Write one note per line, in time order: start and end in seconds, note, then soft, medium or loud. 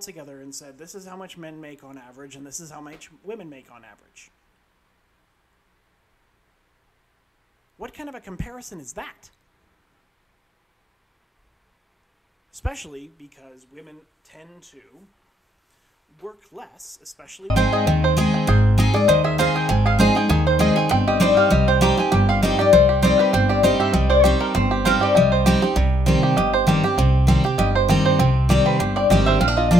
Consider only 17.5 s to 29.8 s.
17.50 17.64 G#1 medium
17.50 17.84 G#2 medium
17.50 17.87 C4 medium
17.50 17.73 G#4 medium
17.56 17.85 G#3 medium
17.56 17.86 C4 medium
17.56 17.86 D#4 medium
17.56 17.86 G#4 medium
17.56 18.04 C5 medium
17.56 17.72 G5 medium
17.73 18.17 G#4 medium
17.73 18.14 D#5 medium
17.86 18.25 D#2 medium
17.86 18.45 D#3 medium
17.86 18.34 C4 medium
18.04 19.08 C5 medium
18.17 18.46 G#3 medium
18.17 18.46 C4 loud
18.17 18.47 D#4 loud
18.17 18.48 G#4 medium
18.17 18.47 G#4 loud
18.34 19.69 C4 medium
18.47 18.86 G#1 medium
18.47 19.06 G#2 medium
18.47 18.78 G#4 medium
18.47 18.91 C5 medium
18.78 18.94 G#3 medium
18.78 18.94 C4 medium
18.78 18.95 D#4 medium
18.78 18.93 G#4 medium
18.78 18.92 G#4 loud
18.94 19.09 D#4 medium
18.94 19.08 G#4 medium
18.94 19.23 G#4 medium
18.94 19.07 D5 loud
19.08 19.47 D#2 medium
19.08 19.67 D#3 loud
19.08 19.38 C5 medium
19.08 19.24 D#5 medium
19.24 19.54 G#4 medium
19.24 19.38 E5 medium
19.38 19.68 G#3 medium
19.38 19.68 C4 loud
19.38 19.68 D#4 loud
19.38 19.69 G#4 loud
19.38 19.99 C5 medium
19.38 19.55 F5 loud
19.55 19.84 G#4 medium
19.55 19.69 G5 loud
19.69 20.07 G#1 medium
19.69 20.27 G#2 medium
19.69 20.77 C4 medium
19.69 19.86 G#5 loud
19.86 20.15 G#4 medium
19.86 20.00 F5 medium
19.99 20.15 G#3 medium
19.99 20.15 C4 loud
19.99 20.16 D#4 loud
19.99 20.14 G#4 loud
19.99 20.46 C5 medium
19.99 20.16 D#5 medium
20.15 20.30 D#4 soft
20.15 20.29 G#4 medium
20.15 20.29 G5 medium
20.29 20.68 D#2 medium
20.29 20.88 D#3 loud
20.29 20.59 G#4 medium
20.29 20.46 G#5 loud
20.47 21.21 C5 medium
20.47 20.60 C5 medium
20.59 20.75 G#3 medium
20.59 20.76 C4 loud
20.59 20.76 D#4 loud
20.59 20.91 G#4 medium
20.59 20.75 G#4 loud
20.59 20.76 D#5 medium
20.76 20.91 C4 medium
20.76 20.91 D#4 soft
20.76 20.90 G#4 medium
20.76 20.90 G#5 loud
20.89 21.29 G1 loud
20.89 21.48 G2 medium
20.89 21.98 C4 medium
20.89 21.07 G5 loud
21.07 21.37 G4 medium
21.07 21.20 D#5 loud
21.20 21.49 G3 medium
21.20 21.50 C4 loud
21.20 21.50 D#4 medium
21.20 21.51 G4 loud
21.20 21.67 C5 medium
21.20 21.37 D5 medium
21.37 21.52 G4 medium
21.37 21.51 F5 loud
21.50 21.90 C2 medium
21.50 21.80 G3 medium
21.50 21.82 G4 medium
21.50 21.68 D#5 medium
21.68 22.72 C5 medium
21.68 21.81 G5 loud
21.81 21.97 G3 loud
21.81 21.98 C4 medium
21.81 21.98 D#4 loud
21.81 22.11 G4 medium
21.81 21.96 G4 loud
21.81 21.98 A#5 loud
21.97 22.28 C4 medium
21.97 22.12 D#4 soft
21.97 22.11 G4 medium
21.97 22.12 G#5 medium
22.12 22.51 G1 medium
22.12 22.70 G2 medium
22.12 22.42 G4 medium
22.12 22.29 G5 medium
22.29 23.33 C4 medium
22.29 22.42 F5 loud
22.42 22.58 G3 medium
22.42 22.59 C4 medium
22.42 22.59 D#4 medium
22.42 22.59 G4 medium
22.42 22.58 G4 loud
22.42 22.59 D#5 medium
22.59 22.73 D#4 medium
22.59 22.89 G4 medium
22.59 22.72 G4 medium
22.59 22.88 D5 loud
22.73 23.11 C2 medium
22.73 23.01 G3 loud
22.73 23.02 C5 medium
22.89 23.19 G4 medium
23.02 23.32 G3 medium
23.02 23.32 C4 medium
23.02 23.33 D#4 loud
23.02 23.33 G4 loud
23.02 23.63 C5 medium
23.02 23.20 D5 medium
23.19 23.49 G4 medium
23.19 23.33 B4 medium
23.33 23.72 G1 medium
23.33 23.92 G2 medium
23.33 23.93 C4 medium
23.33 23.50 C5 medium
23.49 23.79 G4 medium
23.49 23.63 D5 loud
23.63 23.93 G3 medium
23.63 23.93 C4 loud
23.63 23.93 D#4 loud
23.63 23.94 G4 loud
23.63 24.09 C5 medium
23.63 23.80 D#5 medium
23.80 24.23 G4 medium
23.80 23.94 E5 loud
23.93 24.32 C2 medium
23.93 24.23 G3 loud
23.93 24.40 C4 medium
23.93 24.10 D#5 medium
24.10 24.85 C5 medium
24.10 24.24 D5 loud
24.24 24.53 G3 medium
24.24 24.54 C4 medium
24.24 24.54 D#4 loud
24.24 24.68 G4 medium
24.24 24.54 G4 loud
24.24 24.40 C5 medium
24.40 24.54 C4 medium
24.40 24.54 A#4 loud
24.55 24.93 G1 loud
24.55 25.13 G2 medium
24.55 24.98 C4 medium
24.55 24.86 C5 medium
24.71 25.00 G4 medium
24.85 25.14 G3 loud
24.85 25.15 C4 loud
24.85 25.15 D#4 loud
24.85 25.15 G4 loud
24.85 25.29 C5 medium
24.85 25.01 F5 loud
25.01 25.14 G4 medium
25.01 25.16 D5 loud
25.15 25.54 C2 medium
25.15 25.45 G3 medium
25.15 25.45 G4 medium
25.15 25.59 D#5 medium
25.32 25.73 C5 medium
25.46 25.62 G3 loud
25.46 25.62 C4 loud
25.46 25.62 D#4 loud
25.46 25.76 G4 medium
25.46 25.61 G4 loud
25.62 25.76 C4 medium
25.62 25.76 D#4 medium
25.62 25.75 G4 medium
25.76 26.14 C2 medium
25.76 26.34 C3 medium
25.76 27.16 G3 medium
26.06 26.35 D#3 medium
26.06 26.36 G3 medium
26.06 26.97 C4 medium
26.06 26.36 C4 loud
26.06 26.36 G4 medium
26.06 26.35 C5 medium
26.23 26.37 G4 medium
26.37 26.75 G1 medium
26.37 26.95 G2 medium
26.37 26.67 G4 medium
26.37 26.53 D#5 medium
26.54 27.75 C5 medium
26.67 26.83 D#3 medium
26.67 26.83 G3 medium
26.67 26.84 C4 medium
26.67 26.84 G4 medium
26.67 26.82 G4 loud
26.84 26.98 C4 medium
26.84 26.97 G4 medium
26.84 27.45 G4 medium
26.97 27.36 C2 loud
26.97 27.56 C3 medium
26.97 27.27 C4 medium
27.27 27.43 D#3 medium
27.27 27.44 G3 loud
27.27 27.72 C4 medium
27.27 27.44 C4 medium
27.27 27.43 G4 medium
27.27 27.56 C5 medium
27.44 27.59 C4 soft
27.44 27.57 G4 medium
27.44 27.58 G4 medium
27.58 27.96 G1 medium
27.58 28.16 G2 medium
27.58 28.02 G4 medium
27.58 27.68 D#5 medium
27.75 28.04 C5 medium
27.89 28.18 D#3 medium
27.89 28.18 G3 medium
27.89 28.18 C4 medium
27.89 28.18 C4 loud
27.89 28.19 G4 loud
28.05 28.47 C5 medium
28.19 28.57 C2 loud
28.19 28.77 C3 medium
28.19 28.63 C4 medium
28.49 28.78 D#3 medium
28.49 28.79 G3 medium
28.49 28.79 C4 loud
28.49 28.78 G4 medium
28.49 28.79 G4 loud
28.49 28.66 D5 medium
28.66 28.95 C4 medium
28.66 28.80 B4 medium
28.79 29.05 G1 medium
28.79 29.38 G2 medium
28.79 29.10 G4 medium
28.79 28.96 C5 medium
28.96 29.38 C4 medium
28.96 29.10 D5 medium
29.10 29.36 G#1 medium
29.10 29.39 D#3 medium
29.10 29.40 G3 loud
29.10 29.40 C4 medium
29.10 29.41 G4 medium
29.10 29.40 G4 loud
29.10 29.26 D#5 medium
29.26 29.41 C5 medium
29.26 29.40 E5 loud
29.40 29.79 A#1 medium
29.40 29.79 A#2 medium
29.40 29.48 C4 medium
29.40 29.56 F5 medium
29.48 29.70 D4 medium
29.57 29.79 F4 medium
29.57 29.71 D#5 medium
29.71 29.79 F3 medium
29.71 29.79 A#3 medium
29.71 29.79 D4 medium
29.71 29.79 F4 loud
29.71 29.79 D5 medium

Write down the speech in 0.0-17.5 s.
together and said this is how much men make on average and this is how much women make on average. What kind of a comparison is that? Especially because women tend to work less, especially